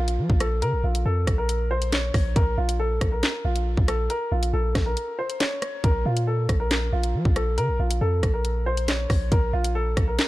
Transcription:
Already playing: A#1 F4
0.08 closed hi-hat
0.19 F3
0.30 A#1, kick
0.40 A4, cross-stick, closed hi-hat
0.62 C#3 A#4, closed hi-hat
0.73 A#1
0.84 A#1 F4
0.95 closed hi-hat
1.06 F2 A4
1.27 A#1, kick, cross-stick, closed hi-hat
1.38 A#4
1.49 closed hi-hat
1.71 C5
1.82 closed hi-hat
1.92 C#5, snare, clap, closed hi-hat
2.14 A#1, kick, cross-stick, open hi-hat
2.36 A#1 A#4, kick, closed hi-hat
2.58 A#1 F4
2.69 closed hi-hat
2.80 A4
3.01 A#1, kick, cross-stick, closed hi-hat
3.12 A#4
3.23 snare, clap, closed hi-hat
3.45 A#1 F4
3.56 closed hi-hat
3.77 A#1, kick
3.88 A4, cross-stick, closed hi-hat
4.10 A#4, closed hi-hat
4.32 A#1 F4
4.43 closed hi-hat
4.53 A#1 A4
4.75 A#1, kick, cross-stick, snare, closed hi-hat
4.86 A#4
4.97 closed hi-hat
5.19 C5
5.30 closed hi-hat
5.40 C#5, snare, clap, closed hi-hat
5.62 cross-stick, closed hi-hat
5.84 A#1 A#4, kick, closed hi-hat
6.06 A#2 F4
6.17 closed hi-hat
6.27 A4
6.49 A#1, kick, cross-stick, closed hi-hat
6.60 A#4
6.71 snare, clap, closed hi-hat
6.93 A#1 F4
7.03 closed hi-hat
7.14 F3
7.25 A#1, kick
7.36 A4, cross-stick, closed hi-hat
7.58 C#3 A#4, closed hi-hat
7.69 A#1
7.80 A#1 F4
7.91 closed hi-hat
8.01 F2 A4
8.23 A#1, kick, cross-stick, closed hi-hat
8.34 A#4
8.45 closed hi-hat
8.66 C5
8.77 closed hi-hat
8.88 C#5, snare, clap, closed hi-hat
9.10 A#1, kick, cross-stick, open hi-hat
9.32 A#1 A#4, kick, closed hi-hat
9.53 A#1 F4
9.64 closed hi-hat
9.75 A4
9.97 A#1, kick, cross-stick, closed hi-hat
10.08 A#4
10.19 snare, clap, closed hi-hat

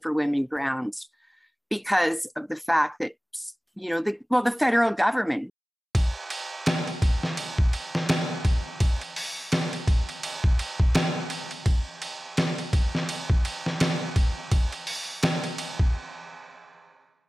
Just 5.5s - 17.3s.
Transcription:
5.95 kick, ride
6.30 ride
6.66 snare, ride
6.87 ride
7.02 kick, ride
7.23 snare
7.37 ride
7.58 kick
7.73 ride
7.95 snare
8.09 snare, ride
8.45 kick, ride
8.80 kick, ride
9.01 ride
9.16 open hi-hat
9.52 snare, ride
9.73 ride
9.88 kick, ride
10.09 ride
10.23 ride
10.44 kick
10.59 ride
10.80 kick
10.95 snare, ride
11.30 ride
11.51 ride
11.66 kick, ride
12.02 ride
12.37 snare, ride
12.58 ride
12.73 kick, ride
12.95 snare
13.09 ride
13.30 kick
13.45 ride
13.66 snare
13.80 snare, ride
14.16 kick, ride
14.52 kick, ride
14.72 ride
14.87 open hi-hat
15.23 snare, ride
15.44 ride
15.58 ride
15.79 kick

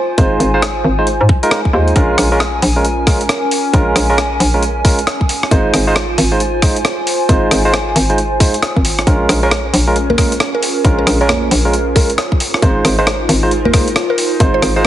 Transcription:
Already playing: F4 C5 G#5
0.18 G#1 G#3 D#4 F4 C5, kick, closed hi-hat
0.40 G#1, closed hi-hat
0.54 G#3 D#4 F4 C5
0.62 cross-stick, closed hi-hat
0.85 G#1
0.99 G#3 D#4 F4 C5
1.07 closed hi-hat
1.21 G#2
1.29 C2, kick
1.43 G#3 D#4 F4 A#4, closed hi-hat
1.51 cross-stick, closed hi-hat
1.65 kick
1.73 D#2 G#3 D#4 F4 C5
1.88 closed hi-hat
1.96 A#1 G#3 C#4 F4 A#4, kick, closed hi-hat
2.18 A#1, cross-stick, open hi-hat
2.32 G#3 C#4 F4 A#4
2.40 A#4, cross-stick, closed hi-hat
2.62 A#1, open hi-hat
2.76 G#3 C#4 F4 A#4
2.85 closed hi-hat
3.07 G#3 C#4 F4 A#4, kick, cross-stick, open hi-hat
3.21 closed hi-hat
3.29 cross-stick, closed hi-hat
3.51 open hi-hat
3.73 A#1 G#3 C#4 F4 A#4, kick, closed hi-hat
3.96 A#1, cross-stick, open hi-hat
4.10 G#3 C#4 F4 A#4
4.18 cross-stick, closed hi-hat
4.40 A#1, open hi-hat
4.54 G#3 C#4 F4 A#4
4.63 closed hi-hat
4.85 G#3 C#4 F4 A#4, kick, open hi-hat
4.99 closed hi-hat
5.07 cross-stick, closed hi-hat
5.21 kick
5.29 F4, open hi-hat
5.43 cross-stick
5.51 G#1 G#3 D#4 F4 C5, kick, closed hi-hat
5.61 C5
5.74 G#1, cross-stick, open hi-hat
5.87 G#3 D#4 F4 C5
5.96 cross-stick, closed hi-hat
6.18 G#1, open hi-hat
6.32 G#3 D#4 F4 C5
6.40 closed hi-hat
6.62 G#3 D#4 F4 C5, kick, cross-stick, open hi-hat
6.76 closed hi-hat
6.85 cross-stick, closed hi-hat
7.07 open hi-hat
7.29 G#1 G#3 D#4 F4 C5, kick, closed hi-hat
7.51 G#1, cross-stick, open hi-hat
7.65 G#3 D#4 F4 C5
7.74 cross-stick, closed hi-hat
7.96 G#1, open hi-hat
8.10 G#3 D#4 F4 C5, closed hi-hat
8.18 closed hi-hat
8.40 C2 G#3 D#4 F4 C5, kick, open hi-hat
8.54 closed hi-hat
8.62 cross-stick, closed hi-hat
8.76 G#1, kick
8.85 open hi-hat
8.99 cross-stick, closed hi-hat
9.07 A#1 G#3 C#4 F4 G#4 A#4 C5, kick, closed hi-hat
9.29 A#1, cross-stick, open hi-hat
9.43 G#3 C#4 F4 A#4 C#5
9.51 cross-stick, closed hi-hat
9.58 A#4
9.74 A#1, open hi-hat
9.88 G#3 C#4 F4 A#4
9.96 closed hi-hat
10.10 A#4, high conga
10.18 G#3 C#4 F4 A#4, kick, cross-stick, open hi-hat
10.32 closed hi-hat
10.40 cross-stick, closed hi-hat
10.55 A#4
10.63 open hi-hat
10.85 A#1 G#3 C#4 F4 A#4, kick, closed hi-hat
10.99 A#4
11.07 A#1, cross-stick, open hi-hat
11.21 G#3 C#4 F4 A#4 C#5
11.29 cross-stick, closed hi-hat, high conga
11.51 A#1, open hi-hat
11.65 G#3 C#4 F4 A#4
11.73 closed hi-hat
11.96 G#3 C#4 F4 A#4, kick, open hi-hat
12.10 closed hi-hat
12.18 cross-stick, closed hi-hat
12.32 kick
12.40 D#4 F4 A#4, open hi-hat
12.54 C5, cross-stick
12.62 G#1 G#3 D#4 F4 C5, kick, closed hi-hat
12.85 G#1, cross-stick, open hi-hat
12.99 G#3 D#4 F4 C5
13.07 cross-stick, closed hi-hat
13.29 G#1, open hi-hat
13.43 G#3 D#4 F4 C5
13.51 closed hi-hat
13.65 A#4, high conga
13.74 G#3 D#4 F4 A#4 C5, kick, cross-stick, open hi-hat
13.88 closed hi-hat
13.96 cross-stick, closed hi-hat
14.10 A#4
14.18 open hi-hat
14.40 G#1 G#3 D#4 F4 C5, kick, closed hi-hat
14.54 C5
14.62 G#1 C5, cross-stick, open hi-hat
14.76 G#3 D#4 F4 C5

